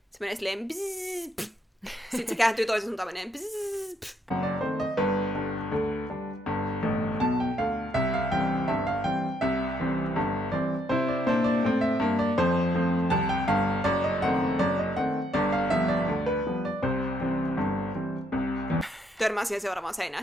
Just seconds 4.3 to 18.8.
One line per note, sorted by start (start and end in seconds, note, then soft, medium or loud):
4.30 4.54 F#1 medium
4.30 4.54 F#2 medium
4.30 4.41 F#5 medium
4.43 4.61 D5 medium
4.61 4.81 D#3 soft
4.61 4.81 A3 soft
4.61 4.82 C4 medium
4.61 4.79 C5 medium
4.80 4.98 D#5 medium
4.97 5.29 G1 medium
4.97 5.29 G2 medium
4.97 7.20 B4 medium
5.35 5.55 D3 medium
5.35 5.55 G3 medium
5.35 5.56 D4 medium
5.71 6.03 D2 medium
5.71 6.03 D3 medium
6.09 6.29 D3 soft
6.09 6.30 G3 soft
6.09 6.30 D4 medium
6.46 6.78 G1 medium
6.46 6.78 G2 medium
6.83 7.11 A1 medium
6.83 7.11 A2 medium
7.20 7.48 B1 medium
7.20 7.48 B2 medium
7.20 7.39 A5 medium
7.40 7.58 G5 medium
7.58 7.86 D2 medium
7.58 7.86 D3 medium
7.58 7.95 F5 medium
7.94 8.26 C2 medium
7.94 8.26 C3 medium
7.94 8.13 E5 loud
8.14 8.32 F5 medium
8.32 8.52 E3 medium
8.32 8.52 G3 medium
8.32 8.53 C4 medium
8.32 8.69 G5 loud
8.68 9.00 G1 medium
8.68 9.00 G2 medium
8.68 8.87 E5 medium
8.87 9.05 F5 medium
9.04 9.25 E3 soft
9.04 9.25 G3 medium
9.04 9.26 C4 medium
9.04 9.42 G5 medium
9.41 9.73 C2 medium
9.41 9.73 C3 medium
9.41 10.53 E5 medium
9.80 10.00 E3 medium
9.80 10.00 G3 medium
9.80 10.01 C4 medium
10.16 10.48 G1 medium
10.16 10.48 G2 medium
10.52 10.73 E3 medium
10.52 10.73 G3 soft
10.52 10.74 C4 medium
10.52 10.89 D5 medium
10.89 11.19 C3 medium
10.89 11.20 E4 medium
10.89 11.08 C5 medium
11.08 11.27 D5 medium
11.27 11.56 A#2 loud
11.27 11.57 D4 medium
11.27 11.45 C5 medium
11.44 11.82 D5 medium
11.64 11.94 A2 medium
11.64 11.95 C4 medium
11.81 12.19 E5 medium
12.00 12.30 G2 medium
12.00 12.31 A#3 medium
12.19 12.38 D5 loud
12.38 12.69 F2 loud
12.38 12.69 F3 medium
12.38 13.12 C5 loud
12.75 12.95 F3 medium
12.75 12.95 A3 medium
12.75 12.95 C4 medium
13.10 13.42 C2 medium
13.10 13.42 C3 medium
13.10 13.29 A5 loud
13.29 13.48 G5 loud
13.48 13.77 G1 medium
13.48 13.78 G2 medium
13.48 13.85 F5 loud
13.84 14.16 F#1 medium
13.84 14.16 F#2 loud
13.84 14.03 D5 loud
14.04 14.22 D#5 medium
14.22 14.42 D#3 medium
14.22 14.43 A3 medium
14.22 14.43 C4 medium
14.22 14.59 F#5 loud
14.59 14.91 F#1 medium
14.59 14.91 F#2 medium
14.59 14.78 D5 loud
14.79 14.97 D#5 medium
14.96 15.17 D#3 medium
14.96 15.17 A3 medium
14.96 15.17 C4 medium
14.96 15.33 F#5 medium
15.34 15.65 G1 medium
15.34 15.65 G2 medium
15.34 15.52 D5 loud
15.52 15.70 F5 medium
15.70 15.91 F3 medium
15.70 15.91 G3 medium
15.70 15.92 B3 medium
15.70 15.89 E5 loud
15.88 16.26 D5 medium
16.08 16.39 D2 medium
16.08 16.39 D3 medium
16.26 16.63 B4 medium
16.47 16.66 F3 soft
16.47 16.67 G3 soft
16.47 16.67 B3 soft
16.65 16.83 D5 medium
16.83 17.14 C2 medium
16.83 17.14 C3 medium
16.83 18.81 C5 medium
17.21 17.41 E3 soft
17.21 17.41 G3 medium
17.21 17.42 C4 medium
17.57 17.89 G1 medium
17.57 17.89 G2 medium
17.95 18.15 E3 soft
17.95 18.15 G3 soft
17.95 18.16 C4 soft
18.32 18.64 C2 medium
18.32 18.64 C3 medium
18.70 18.81 E2 medium
18.70 18.81 E3 medium